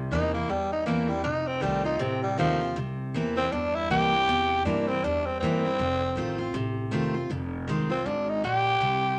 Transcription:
Already playing: steel-string acoustic guitar C3
0.11 upright bass E2, steel-string acoustic guitar E3 A#3 C4 E4, tenor saxophone D#4
0.34 tenor saxophone A#3, steel-string acoustic guitar C4 E4
0.49 upright bass E2, steel-string acoustic guitar G2, tenor saxophone G3
0.72 tenor saxophone D#4
0.86 upright bass E2, steel-string acoustic guitar E3 A#3 C4 E4, tenor saxophone A#3
1.08 tenor saxophone G3, steel-string acoustic guitar C4 E4
1.24 upright bass F1, steel-string acoustic guitar F2, tenor saxophone D#4
1.47 tenor saxophone C4
1.61 upright bass C2, steel-string acoustic guitar D#3 A3 C4 F4, tenor saxophone G3
1.84 steel-string acoustic guitar C4 F4, tenor saxophone D#4
1.99 upright bass A1, steel-string acoustic guitar C3, tenor saxophone C4
2.23 tenor saxophone G3
2.38 upright bass D#2, steel-string acoustic guitar D#3 A3 C4 F4, tenor saxophone F3
2.61 steel-string acoustic guitar C4 F4
2.76 upright bass C2, steel-string acoustic guitar C3
3.14 upright bass E2, steel-string acoustic guitar E3 A#3 C4 E4
3.36 tenor saxophone C4, steel-string acoustic guitar C4 E4
3.52 upright bass E2, steel-string acoustic guitar G2, tenor saxophone D4
3.75 tenor saxophone E4
3.90 upright bass C2, steel-string acoustic guitar E3 A#3 C4 E4, tenor saxophone G4
4.12 steel-string acoustic guitar C4 E4
4.28 upright bass E2, steel-string acoustic guitar C3
4.65 upright bass G2, steel-string acoustic guitar E3 A#3 C4 E4, tenor saxophone D4
4.88 tenor saxophone C4, steel-string acoustic guitar C4 E4
5.04 upright bass E2, steel-string acoustic guitar G2, tenor saxophone D4
5.26 tenor saxophone C4
5.40 upright bass G2, steel-string acoustic guitar E3 A#3 C4, tenor saxophone C4
5.44 steel-string acoustic guitar E4
5.65 steel-string acoustic guitar C4 E4
5.79 upright bass F1, steel-string acoustic guitar F2
6.15 upright bass A1, steel-string acoustic guitar D#3 A3 C4 F4
6.38 steel-string acoustic guitar C4 F4
6.54 upright bass A1, steel-string acoustic guitar C3
6.91 upright bass F1, steel-string acoustic guitar D#3 A3 C4 F4
7.14 steel-string acoustic guitar C4 F4
7.30 upright bass F1, steel-string acoustic guitar F2
7.67 upright bass C2, steel-string acoustic guitar D#3 G#3 C4 F4
7.89 tenor saxophone C4, steel-string acoustic guitar C4 F4
8.06 upright bass G#1, steel-string acoustic guitar G#2, tenor saxophone D4
8.29 tenor saxophone D#4
8.43 upright bass A#1, steel-string acoustic guitar A#2, tenor saxophone G4
8.81 upright bass C2, steel-string acoustic guitar C3

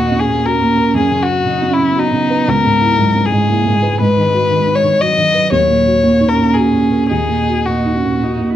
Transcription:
Already playing: felt piano D#2 A#2 F#4, cello D#4, violin F#4
0.11 felt piano C#4
0.20 cello C#4, violin G#4
0.28 felt piano A#2
0.45 felt piano F#4, violin A#4
0.61 felt piano A#2
0.78 felt piano A#4
0.94 felt piano F#2, violin G#4
1.11 felt piano C#3
1.23 violin F#4
1.28 felt piano F#4
1.45 felt piano C#3, cello D#4
1.62 felt piano C#4
1.70 cello C#4, violin E4
1.79 felt piano C#3
1.94 cello B3, felt piano F#4
1.99 violin D#4
2.12 felt piano C#3
2.30 felt piano B4
2.48 felt piano C#2, violin A#4
2.65 felt piano G#2
2.81 felt piano E4
2.98 felt piano G#2, cello F#3
3.15 felt piano C#4
3.24 cello G#3, violin G#4
3.32 felt piano G#2
3.49 cello A#3, felt piano E4
3.65 felt piano G#2
3.74 cello G#3
3.83 felt piano B4
4.00 felt piano G#2, violin B4
4.17 felt piano D#3
4.33 felt piano F#4
4.50 felt piano D#3
4.67 felt piano D#4
4.75 violin C#5
4.84 felt piano D#3
5.00 cello F#3, felt piano F#4, violin D#5
5.18 felt piano D#3
5.34 felt piano B4
5.52 felt piano D#2, violin C#5
5.68 felt piano A#2
5.86 felt piano F#4
6.03 felt piano A#2, cello A#3
6.20 felt piano D#4
6.29 cello C#4, violin A#4
6.38 felt piano A#2
6.54 felt piano F#4, violin G#4
6.73 felt piano A#2
6.91 felt piano A#4
7.09 felt piano D#2, cello D#4, violin G#4
7.28 felt piano A#2
7.48 felt piano F#4
7.65 felt piano A#2, cello D#4, violin F#4
7.86 felt piano D#4
7.95 cello C#4
8.05 felt piano A#2
8.22 cello D#4, felt piano F#4
8.40 felt piano A#2
8.50 cello E4

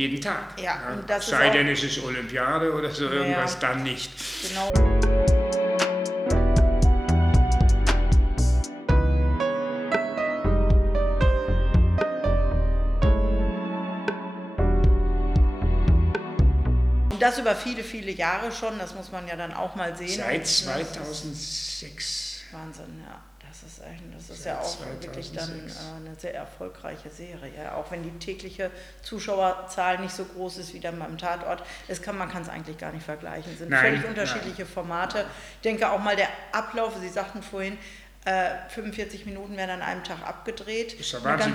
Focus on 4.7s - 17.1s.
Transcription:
Already playing: soft synth lead C#5
4.73 fm bass F#1, string section F#3 A3 C#4 E4, grand piano A3 E4 F#4 G#4, kick, closed hi-hat
4.78 grand piano B4
4.85 grand piano C#5
5.02 cross-stick, closed hi-hat
5.28 kick, closed hi-hat
5.53 closed hi-hat
5.79 clap, closed hi-hat
6.06 closed hi-hat
6.26 grand piano B3 E4
6.30 fm bass E1, string section E3 G3 B3 D4 F#5, grand piano F#4 G4, soft synth lead E5, closed hi-hat
6.36 grand piano D5
6.56 kick, cross-stick, closed hi-hat
6.82 soft synth lead F#5, kick, closed hi-hat
7.08 fm bass E2, closed hi-hat
7.34 fm bass B1, kick, closed hi-hat
7.52 closed hi-hat
7.61 fm bass G1, kick
7.69 closed hi-hat
7.86 fm bass E1, clap, closed hi-hat
8.12 kick, closed hi-hat
8.38 fm bass B1, open hi-hat
8.64 closed hi-hat
8.89 fm bass C#2, string section C#3 E3 G#3 B3 D#4, grand piano E3 B3 D#4 B4, kick
9.40 grand piano C#5
9.92 grand piano E5, cross-stick
10.17 grand piano D#5
10.44 fm bass F1, string section F3 C4 G4, grand piano G3 G#3 D#4
10.70 kick
10.95 grand piano D5
11.21 grand piano C5, kick
11.48 fm bass F1
11.74 fm bass F2, kick
11.98 grand piano D#5, cross-stick
12.24 fm bass F1, grand piano D5
12.51 fm bass D#1
13.02 fm bass F#1, string section F#3 C#4 E4 A5, grand piano G#3 A3 E4 C#5, kick
14.08 cross-stick
14.58 fm bass E1, string section E3 G3 B3 D4 F#4, grand piano G3 D4 F#4
14.84 kick
15.36 kick
15.62 fm bass E1
15.88 fm bass E2, kick
16.15 cross-stick
16.39 fm bass C#2, kick
16.65 fm bass B1

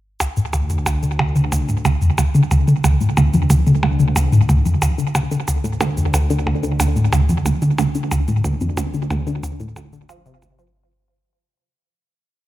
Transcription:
0.20 analog synth bass D2, synth arpeggio sound D2, percussion blips, shaker
0.37 synth arpeggio sound A2, shaker
0.53 synth arpeggio sound D2, percussion blips, shaker
0.70 synth arpeggio sound F2, shaker
0.86 synth arpeggio sound D2, percussion blips, shaker
1.03 synth arpeggio sound D3, shaker
1.19 synth arpeggio sound D2, percussion blips
1.36 synth arpeggio sound D3, shaker
1.52 synth arpeggio sound D2, percussion blips, shaker
1.69 synth arpeggio sound A2, shaker
1.85 synth arpeggio sound D2, percussion blips, shaker
2.02 synth arpeggio sound F2, shaker
2.18 synth arpeggio sound D2, percussion blips, shaker
2.35 synth arpeggio sound D3, shaker
2.51 synth arpeggio sound D2, percussion blips, shaker
2.68 synth arpeggio sound D3, shaker
2.84 synth arpeggio sound D2, percussion blips, shaker
3.01 synth arpeggio sound A2, shaker
3.17 synth arpeggio sound D2, percussion blips, shaker
3.34 synth arpeggio sound F2, shaker
3.50 synth arpeggio sound D2, percussion blips, shaker
3.67 synth arpeggio sound D3, shaker
3.83 synth arpeggio sound D2, percussion blips
4.00 synth arpeggio sound D3, shaker
4.16 synth arpeggio sound D2, percussion blips, shaker
4.32 synth arpeggio sound A2, shaker
4.49 synth arpeggio sound D2, percussion blips, shaker
4.65 synth arpeggio sound F2, shaker
4.82 synth arpeggio sound D2, percussion blips, shaker
4.98 synth arpeggio sound D3, shaker
5.15 synth arpeggio sound D2, percussion blips, shaker
5.31 synth arpeggio sound D3, shaker
5.48 synth arpeggio sound D2, analog synth bass D2, percussion blips, shaker
5.64 synth arpeggio sound A2, shaker
5.81 synth arpeggio sound D2, percussion blips, shaker
5.97 synth arpeggio sound F2, shaker
6.14 synth arpeggio sound D2, percussion blips, shaker
6.30 synth arpeggio sound D3, shaker
6.46 synth arpeggio sound D2, percussion blips
6.63 synth arpeggio sound D3, shaker
6.80 synth arpeggio sound D2, percussion blips, shaker
6.96 synth arpeggio sound A2, shaker
7.13 synth arpeggio sound D2, percussion blips, shaker
7.29 synth arpeggio sound F2, shaker
7.45 synth arpeggio sound D2, percussion blips, shaker
7.62 synth arpeggio sound D3, shaker
7.78 synth arpeggio sound D2, percussion blips, shaker
7.95 synth arpeggio sound D3, shaker
8.11 synth arpeggio sound D2, percussion blips, shaker
8.28 synth arpeggio sound A2, shaker
8.44 synth arpeggio sound D2, percussion blips, shaker
8.61 synth arpeggio sound F2, shaker
8.77 synth arpeggio sound D2, percussion blips, shaker
8.94 synth arpeggio sound D3, shaker
9.10 synth arpeggio sound D2, percussion blips, shaker
9.27 synth arpeggio sound D3, shaker
9.43 synth arpeggio sound D2, percussion blips, shaker
9.60 synth arpeggio sound A2, shaker
9.76 synth arpeggio sound D2, percussion blips, shaker
9.93 synth arpeggio sound D3, shaker
10.09 synth arpeggio sound F3, percussion blips, shaker
10.26 synth arpeggio sound C3, shaker
10.42 synth arpeggio sound D2, percussion blips, shaker
10.59 synth arpeggio sound F3, shaker

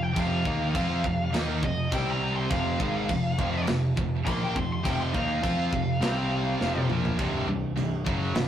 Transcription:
Already playing: picked electric bass F1, distorted electric guitar F2 C3
0.03 lead electric guitar G5
0.16 picked electric bass F1, distorted electric guitar F2 C3 F3, lead electric guitar F5, kick, crash
0.45 picked electric bass D#2, distorted electric guitar D#3 A#3 D#4, kick
0.75 picked electric bass F2, distorted electric guitar F3 C4 F4, kick, crash
1.04 picked electric bass F1, distorted electric guitar F2 C3, kick
1.33 picked electric bass D#2, distorted electric guitar D#3 A#3 D#4, snare, crash
1.63 picked electric bass F1, distorted electric guitar F2 C3, lead electric guitar D#5, kick
1.91 picked electric bass C2, distorted electric guitar C3 G3 C4, lead electric guitar G5, kick, crash
2.10 lead electric guitar A#5
2.36 lead electric guitar C6
2.50 picked electric bass F1, distorted electric guitar F2 C3 F3, lead electric guitar F5, kick, crash
2.80 picked electric bass G#1, distorted electric guitar G#2 D#3 G#3, kick
3.09 picked electric bass F1, distorted electric guitar F2 C3, kick, crash
3.38 picked electric bass F1, distorted electric guitar F2 C3 F3, kick
3.67 picked electric bass F1, distorted electric guitar F2 C3, snare, crash
3.96 picked electric bass F1, distorted electric guitar F2 C3, kick
4.25 picked electric bass A#1, distorted electric guitar A#2 F3 A#3, lead electric guitar C6, kick, crash
4.44 lead electric guitar G5
4.55 picked electric bass F1, distorted electric guitar F2 C3, lead electric guitar C6, kick
4.73 lead electric guitar C6
4.83 picked electric bass F1, distorted electric guitar F2 C3 F3, lead electric guitar G5, kick, crash
5.00 lead electric guitar C6
5.14 picked electric bass D#2, distorted electric guitar D#3 A#3 D#4, lead electric guitar F5, kick
5.43 picked electric bass F2, distorted electric guitar F3 C4 F4, kick, crash
5.72 picked electric bass F1, distorted electric guitar F2 C3, kick
6.00 picked electric bass C2, distorted electric guitar C3 G3 C4, snare, crash
6.59 picked electric bass F1, distorted electric guitar F2 C3 F3, snare
6.75 high tom
6.88 picked electric bass A#1, distorted electric guitar A#2 F3 A#3, mid tom
7.05 floor tom
7.18 picked electric bass C1, distorted electric guitar C2 G2 C3, kick, china
7.47 picked electric bass C1, distorted electric guitar C2 G2
7.76 picked electric bass C1, distorted electric guitar C2 G2, china
8.04 picked electric bass F#1, distorted electric guitar F#2 C#3 F#3, kick
8.34 picked electric bass C1, distorted electric guitar C2 G2, snare, china

